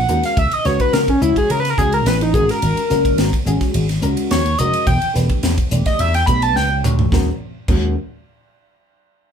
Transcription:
Already playing: F#5
0.08 D#2 G#3 C#4 F#4 A#4, hi-hat pedal
0.23 F5, snare, ride
0.37 C#2 E5, kick, ride
0.51 D#5, muted slap bass stroke, ride
0.64 C#2 G#3 C#4 F#4 B4 C#5, snare, hi-hat pedal
0.80 B4, kick, ride
0.93 C#3 A#4, snare, ride
1.08 C#4, muted slap bass stroke, kick, ride
1.21 C#2 G#3 C#4 E4 F#4 C#5, hi-hat pedal
1.36 G#4, kick, ride
1.50 C#3 A#4, ride
1.60 B4
1.65 snare, ride
1.70 A#4
1.77 C#2 G#3 C#4 F#4 G#4, kick, hi-hat pedal
1.92 A#4, ride
2.06 A1 B4, snare, ride
2.21 D#4, ride
2.33 G#1 G#3 C#4 F#4 G#4 A#4, kick, hi-hat pedal
2.49 A#4, snare, ride
2.62 G#1, ride
2.77 ride
2.89 F#1 G#3 C#4 F#4 A#4, snare, hi-hat pedal
3.05 kick, ride
3.18 G#1, snare, ride
3.33 kick, ride
3.45 G#1 G#3 C#4 F#4 G#4, hi-hat pedal
3.61 kick, snare, ride
3.74 G#1, ride
3.89 snare, ride
4.01 C#2 G#3 C#4 F#4 A#4, hi-hat pedal
4.17 ride
4.31 D#2 C#5, snare, ride
4.46 ride
4.58 F1 G#3 C#4 F#4 A#4 D#5, hi-hat pedal
4.74 ride
4.87 E1 G5, kick, ride
5.02 ride
5.14 E1 A3 D4 G4 B4, snare, hi-hat pedal
5.29 kick, ride
5.43 E2, snare, ride
5.58 muted slap bass stroke, kick, ride
5.71 E1 A3 D4 G4 D5, hi-hat pedal
5.86 D#5, kick, snare, ride
5.99 E2 E5, ride
6.14 G5, snare, ride
6.26 B1 A3 D4 G4 B4 B5, kick, hi-hat pedal
6.42 A5, ride
6.56 C#2 G5, snare
6.83 D2 A3 D4 G4 C#5, hi-hat pedal, mid tom
6.99 floor tom
7.12 D#2 G#3 C#4 F#4 A#4, kick, snare
7.68 D#2 G#3 C#4 F#4 A#4, kick, crash

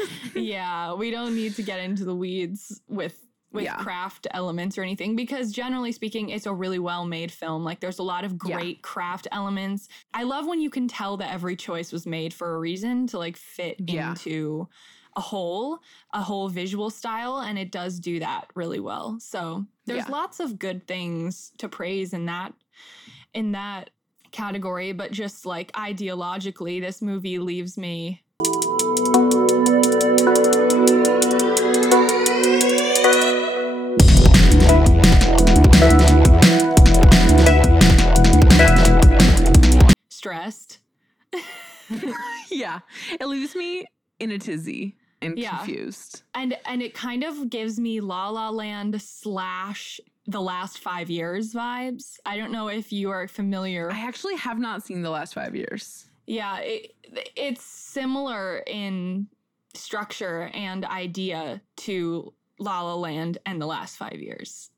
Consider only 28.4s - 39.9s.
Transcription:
Already playing: E5 B5
28.45 B3 F#4 A4 B4, closed hi-hat, riser
28.53 closed hi-hat
28.62 closed hi-hat
28.79 D5, closed hi-hat
28.97 closed hi-hat
29.05 closed hi-hat
29.14 B3 F#4 B4, closed hi-hat
29.31 closed hi-hat
29.49 closed hi-hat
29.66 closed hi-hat
29.83 closed hi-hat
29.92 closed hi-hat
30.01 closed hi-hat
30.18 closed hi-hat
30.27 B3 F#4 B4
30.36 closed hi-hat
30.44 closed hi-hat
30.53 closed hi-hat
30.70 closed hi-hat
30.87 closed hi-hat
31.05 closed hi-hat
31.22 closed hi-hat
31.31 closed hi-hat
31.39 closed hi-hat
31.57 closed hi-hat
31.74 closed hi-hat
31.83 closed hi-hat
31.92 B3 F#4 B4, closed hi-hat
32.09 closed hi-hat
32.26 closed hi-hat
32.43 closed hi-hat
32.61 closed hi-hat
32.69 closed hi-hat
32.78 closed hi-hat
32.95 closed hi-hat
33.04 B3 F#4 B4, closed hi-hat
33.13 closed hi-hat
33.22 closed hi-hat
34.00 E1 E4 B4 F#5, kick, closed hi-hat, crash, impact
34.08 snare, closed hi-hat
34.17 closed hi-hat
34.26 kick
34.34 snare, closed hi-hat
34.52 D2, closed hi-hat
34.60 snare, closed hi-hat
34.69 E4 B4 E5, closed hi-hat
34.86 E2, kick, closed hi-hat
35.04 E1, snare, closed hi-hat
35.12 kick
35.21 snare, closed hi-hat
35.38 closed hi-hat
35.47 snare, closed hi-hat
35.56 D2, closed hi-hat
35.64 kick
35.73 snare, closed hi-hat
35.82 E4 B4 E5
35.90 D2, closed hi-hat
35.99 snare, closed hi-hat
36.08 snare, closed hi-hat
36.25 E2, kick, closed hi-hat
36.42 snare, closed hi-hat
36.60 closed hi-hat
36.77 E1, kick, closed hi-hat
36.86 snare, closed hi-hat
36.94 closed hi-hat
37.03 kick
37.12 snare, closed hi-hat
37.29 D2, closed hi-hat
37.38 snare, closed hi-hat
37.46 E4 B4 E5, closed hi-hat
37.64 E2, kick, closed hi-hat
37.81 E1, snare, closed hi-hat
37.90 kick
37.98 snare, closed hi-hat
38.16 closed hi-hat
38.24 snare, closed hi-hat
38.33 D2, closed hi-hat
38.42 kick
38.50 snare, closed hi-hat
38.59 E4 B4 E5, closed hi-hat
38.68 E1, closed hi-hat
38.76 snare, closed hi-hat
38.85 snare, closed hi-hat
39.02 G1, kick, closed hi-hat
39.20 snare, closed hi-hat
39.28 kick
39.37 E1, closed hi-hat
39.46 closed hi-hat
39.54 B1 B3 F#4 B4, kick, closed hi-hat
39.63 snare, closed hi-hat
39.72 closed hi-hat
39.81 kick
39.89 snare, closed hi-hat

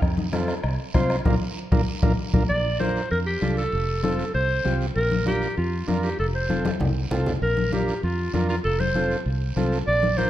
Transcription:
0.02 F2, bombo low, bombo rim, long guiro
0.18 high conga
0.32 C4 F4 A4, bombo rim, high conga, short guiro
0.48 bombo rim, short guiro
0.64 C2, bombo rim, long guiro
0.94 C2 C4 F4 C5, bombo low, bombo rim, high conga, short guiro
1.10 bombo rim, short guiro
1.25 A#1 D4 F4 A#4, bombo low, high conga, long guiro
1.72 A#1 D4 F4 A#4, bombo low, high conga, long guiro
2.02 A#1 D4 F4 A#4, bombo low, high conga, long guiro
2.33 A#1 D4 F4 A#4, bombo low, high conga, long guiro
2.49 A#1 D5, long guiro
2.79 D4 F4 A#4 C5, high conga, short guiro
2.96 short guiro
3.11 F2 A#4, long guiro
3.26 G4
3.41 C2 D4 F4 A4, high conga, short guiro
3.57 A4, short guiro
3.72 F1, long guiro
4.03 C4 F4 A4, high conga, short guiro
4.19 short guiro
4.34 C2 C5, long guiro
4.65 C2 C4 F4 G4, high conga, short guiro
4.81 short guiro
4.96 A#1 A#4, long guiro
5.11 high conga
5.26 D4 F4 G4 A#4, high conga, short guiro
5.42 short guiro
5.57 F2 F4, long guiro
5.87 F2 D4 F4 A#4, high conga, short guiro
6.03 G4, short guiro
6.19 F1 A4, long guiro
6.35 C5
6.49 C4 F4 A4, high conga, short guiro
6.65 high conga, short guiro
6.80 C2, low conga, long guiro
7.11 C2 C4 F4 A4, low conga, short guiro
7.26 low conga, short guiro
7.42 A#1 A#4, long guiro
7.57 high conga
7.72 D4 F4 G4 A#4, high conga, short guiro
7.88 short guiro
8.03 F2 F4, long guiro
8.33 F2 D4 F4 A#4, high conga, short guiro
8.49 F4, short guiro
8.64 F1 A4, long guiro
8.80 C5, high conga
8.95 C4 F4 A4, high conga, short guiro
9.10 short guiro
9.26 C2, long guiro
9.56 C2 C4 F4 A4, high conga, short guiro
9.72 short guiro
9.87 A#1 D5, long guiro
10.03 high conga
10.17 D4 F4 A#4 C5, high conga, short guiro

